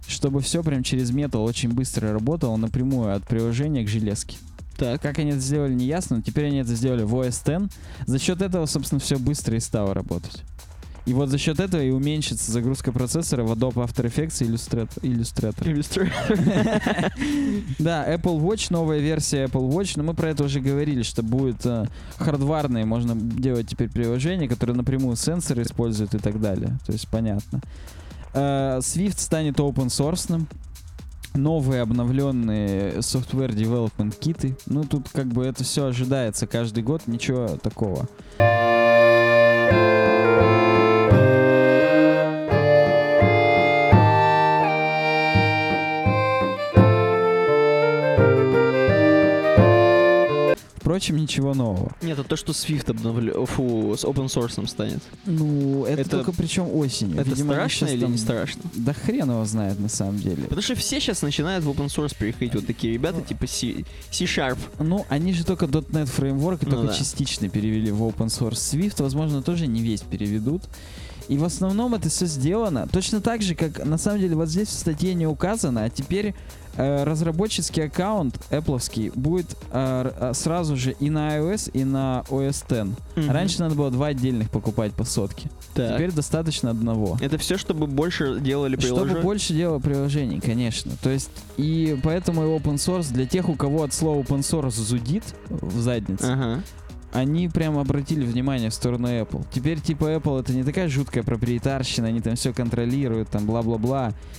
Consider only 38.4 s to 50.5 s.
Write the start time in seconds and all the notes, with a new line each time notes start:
Already playing: A#2 A#3 F4 D5
39.67 A2 C4 F4 C5, frame drum
40.06 frame drum
40.25 A#4
40.37 C4 F4, frame drum
40.42 A4
40.75 frame drum
41.07 C4 D#4 G4, frame drum
41.11 C3 C5
41.81 D#3
42.48 D3 A#3 F4 G#4 D5, frame drum
42.86 frame drum
43.18 A#3 F4 G#4 F5, frame drum
43.57 frame drum
43.89 D#3 A#3 D#4 G4 A5, frame drum
44.60 A#3 D#4 G4 A#4 G#5
44.68 G5
45.35 frame drum
45.70 frame drum
46.06 C5, frame drum
46.41 frame drum
46.59 D5
46.74 F3 A3 C4 F4 A4, frame drum
47.13 A4
47.47 D3
47.82 A#4
48.02 C5
48.16 C3 C4 D#4 G4 A#4, frame drum
48.36 A4
48.52 A#4, frame drum
48.72 C5
48.88 D#3 D5, frame drum
49.22 frame drum
49.43 D#5
49.55 F3 A3 C4 F4, frame drum
49.60 D5
50.27 D3 F4
50.47 C5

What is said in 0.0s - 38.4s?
чтобы все прям через Metal очень быстро работало напрямую от приложения к железке. Так. Как они это сделали, не ясно, но теперь они это сделали в OS X. За счет этого, собственно, все быстро и стало работать. И вот за счет этого и уменьшится загрузка процессора в Adobe After Effects и Illustrator. Illustrator. Да, Apple Watch, новая версия Apple Watch, но мы про это уже говорили, что будет э, хардварные, можно делать теперь приложения, которые напрямую сенсоры используют и так далее. То есть понятно. Э, Swift станет open source. Новые обновленные software development киты. Ну, тут как бы это все ожидается каждый год, ничего такого.